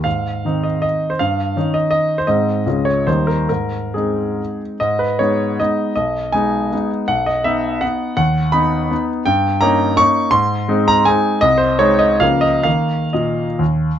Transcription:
<<
  \new Staff \with { instrumentName = "Grand piano" } { \time 3/4 \key aes \major \tempo 4 = 159 f''4. ees''8 ees''8. c''16 | f''4. ees''8 ees''8. c''16 | ees''4. des''8 c''8 bes'8 | bes'4 aes'4. r8 |
\key gis \minor dis''8 b'8 cis''4 dis''4 | dis''4 gis''4. r8 | fis''8 dis''8 e''4 fis''4 | fis''4 b''4. r8 |
\key aes \major g''4 bes''4 des'''4 | c'''4. bes''8 aes''4 | ees''8 c''8 des''8 ees''8 f''8 ees''8 | f''4 ees''4 r4 | }
  \new Staff \with { instrumentName = "Grand piano" } { \time 3/4 \key aes \major aes,4 <ees c' ees'>2 | g,4 <ees des' ees'>2 | <aes, aes c' ees'>4 <des, aes des' f'>4 <ees, g bes ees'>4 | aes,4 <aes c' ees'>2 |
\key gis \minor gis,4 <gis b dis'>4 <gis b dis'>4 | b,,4 <gis b dis'>4 <gis b dis'>4 | b,,4 <b dis'>4 <b dis'>4 | dis,4 <b dis'>4 <b dis'>4 |
\key aes \major g,4 <bes des' ees'>4 <bes des' ees'>4 | aes,4 <aes c' ees'>4 <aes c' ees'>4 | c,4 <aes c' ees'>4 <des, f bes bes'>4 | <ees bes bes'>4 bes,4 ees,4 | }
>>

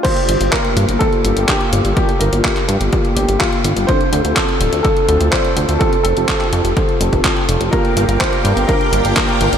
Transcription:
<<
  \new Staff \with { instrumentName = "String machine" } { \time 4/4 \key g \minor \tempo 4 = 125 r1 | r1 | r1 | r1 |
<bes' f'' g'' d'''>1 | }
  \new Staff \with { instrumentName = "Grand piano" } { \time 4/4 \key g \minor c''4 bes'4 a'4 g'4 | g'8 bes'4 r4 g'8 f'4 | c''4 a'4 a'4 c''4 | a'8 a'4 r2 r8 |
bes'4 c''4 bes'4 bes'4 | }
  \new Staff \with { instrumentName = "Analog polysynth" } { \time 4/4 \key g \minor <bes d' f' g'>8. <bes d' f' g'>4.~ <bes d' f' g'>16 <bes d' f' g'>4. | <bes d' f' g'>16 r8 <bes d' f' g'>2.~ <bes d' f' g'>16 | <c' d' f' a'>8. <c' d' f' a'>4.~ <c' d' f' a'>16 <c' d' f' a'>4. | <c' f' g' a'>16 r8 <c' f' g' a'>2.~ <c' f' g' a'>16 |
<bes d' f' g'>8. <bes d' f' g'>4.~ <bes d' f' g'>16 <bes d' f' g'>4. | }
  \new Staff \with { instrumentName = "Analog synth bass" } { \clef bass \time 4/4 \key g \minor r8 g,,16 g,,16 r8 g,16 g,,16 r8 g,,16 g,,16 r8 g,,16 g,,16 | r8 g,,16 g,,16 r8 g,16 g,,16 r8 g,,16 g,,16 r8 g,,16 g,,16 | r8 d,16 d,16 r8 d,,16 d,16 r8 d,16 d,16 r8 d,16 d,16 | r8 f,,16 f,,16 r8 f,16 f,,16 r8 f,,16 f,,16 r8 f,,16 f,,16 |
r8 g,,16 g,,16 r8 g,16 g,,16 r8 g,,16 g,,16 r8 g,,16 g,,16 | }
  \new DrumStaff \with { instrumentName = "Drums" } \drummode { \time 4/4 <cymc hh bd>16 hh16 hh16 hh16 <hc hh bd>16 hh16 hh16 hh16 <hh bd>16 hh16 hh16 hh16 <hc hh bd>16 hh16 hh16 hh16 | <hh bd>16 hh16 hh16 hh16 <hc hh bd>16 <hc hh>16 hh16 hh16 <hh bd>16 hh16 hh16 hh16 <hc hh bd>16 hh16 hh16 hh16 | <hh bd>16 hh16 hh16 hh16 <hc hh bd>16 hh16 hh16 hh16 <hh bd>16 hh16 hh16 hh16 <hc hh bd>16 hh16 hh16 hh16 | <hh bd>16 hh16 hh16 hh16 <hc hh bd>16 <hc hh>16 hh16 hh16 <hh bd>16 hh16 hh16 <hh bd>16 <hc hh bd>16 hh16 hh16 hh16 |
<hh bd>16 hh16 hh16 hh16 <hc hh bd>16 hh16 hh16 hh16 <hh bd>16 hh16 hh16 hh16 <hc hh bd>16 hh16 hh16 hh16 | }
>>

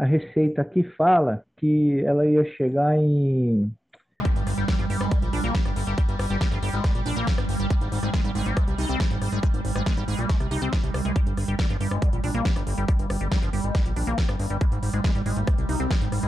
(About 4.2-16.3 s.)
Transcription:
<<
  \new Staff \with { instrumentName = "Acid bass" } { \clef bass \time 4/4 \key g \phrygian \tempo 4 = 139 r8. g16 g16 f16 g16 aes16 g16 r16 d'16 bes16 g16 r8 g16 | g16 r8 g16 g16 f16 g16 aes16 g16 r16 d'16 bes16 g16 r8 g16 | aes16 r8 aes16 aes16 g16 aes16 bes16 aes16 r16 ees'16 c'16 aes16 r8 aes16 | aes16 r8 aes16 aes16 g16 aes16 bes16 aes16 r16 ees'16 c'16 aes16 r8 aes16 |
g16 r8 g16 g16 f16 g16 aes16 g16 r16 d'16 bes16 g16 r8 g16 | g16 r8 g16 g16 f16 g16 aes16 g16 r16 d'16 bes16 g16 r8 g16 | aes16 r8 aes16 aes16 g16 aes16 bes16 aes16 r16 ees'16 c'16 aes16 r8 aes16 | }
  \new Staff \with { instrumentName = "Synth texture" } { \clef bass \time 4/4 \key g \phrygian g1~ | g1~ | g1~ | g1 |
g1~ | g1~ | g1 | }
  \new Staff \with { instrumentName = "Analog synth bass" } { \clef bass \time 4/4 \key g \phrygian r16 g,,16 g,,16 g,,16 r16 g,,16 g,,16 g,,16 r16 bes,,16 bes,,16 bes,,16 r16 g,,16 g,,16 g,,16 | r16 g,,16 g,,16 g,,16 r16 g,,16 g,,16 aes,,16 r16 bes,,16 bes,,16 bes,,16 r16 g,,16 g,,16 g,,16 | r16 aes,,16 aes,,16 aes,,16 r16 aes,,16 aes,,16 aes,,16 r16 c,16 c,16 c,16 r16 aes,,16 aes,,16 aes,,16 | r16 aes,,16 aes,,16 aes,,16 r16 aes,,16 aes,,16 bes,,16 r16 c,16 c,16 c,16 r16 c,16 c,16 c,16 |
r16 g,,16 g,,16 g,,16 r16 g,,16 g,,16 g,,16 r16 bes,,16 bes,,16 bes,,16 r16 g,,16 g,,16 g,,16 | r16 g,,16 g,,16 g,,16 r16 g,,16 g,,16 aes,,16 r16 bes,,16 bes,,16 bes,,16 r16 g,,16 g,,16 g,,16 | r16 aes,,16 aes,,16 aes,,16 r16 aes,,16 aes,,16 aes,,16 r16 c,16 c,16 c,16 r16 aes,,16 aes,,16 aes,,16 | }
  \new DrumStaff \with { instrumentName = "Drums" } \drummode { \time 4/4 <hh bd>16 hh16 <hho ss>16 hh16 <hh bd sn>16 hh16 hho16 <hh ss>16 <hh bd>16 hh16 hho16 hh16 <hh bd sn>16 <hh ss>16 hho16 hh16 | <hh bd>16 hh16 <hho ss>16 hh16 <hh bd sn>16 hh16 hho16 hh16 <hh bd ss sn>16 hh16 hho16 hh16 <hh bd sn>16 <hh ss>16 hho16 hh16 | <hh bd>16 hh16 hho16 <hh ss>16 <hh bd sn>16 hh16 hho16 hh16 <hh bd ss>16 hh16 hho16 hh16 <hh bd sn>16 hh16 <hho ss>16 hh16 | <hh bd>16 hh16 hho16 <hh ss>16 <hh bd sn>16 hh16 hho16 hh16 <hh bd sn>16 <hh ss>16 hho16 hh16 <hh bd sn>16 hh16 <hho ss>16 hh16 |
<hh bd>16 hh16 <hho ss>16 hh16 <hh bd sn>16 hh16 hho16 <hh ss>16 <hh bd>16 hh16 hho16 hh16 <hh bd sn>16 <hh ss>16 hho16 hh16 | <hh bd>16 hh16 <hho ss>16 hh16 <hh bd sn>16 hh16 hho16 hh16 <hh bd ss sn>16 hh16 hho16 hh16 <hh bd sn>16 <hh ss>16 hho16 hh16 | <hh bd>16 hh16 hho16 <hh ss>16 <hh bd sn>16 hh16 hho16 hh16 <hh bd ss>16 hh16 hho16 hh16 <hh bd sn>16 hh16 <hho ss>16 hh16 | }
>>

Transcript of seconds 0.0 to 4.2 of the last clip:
receita aqui fala que ela ia chegar em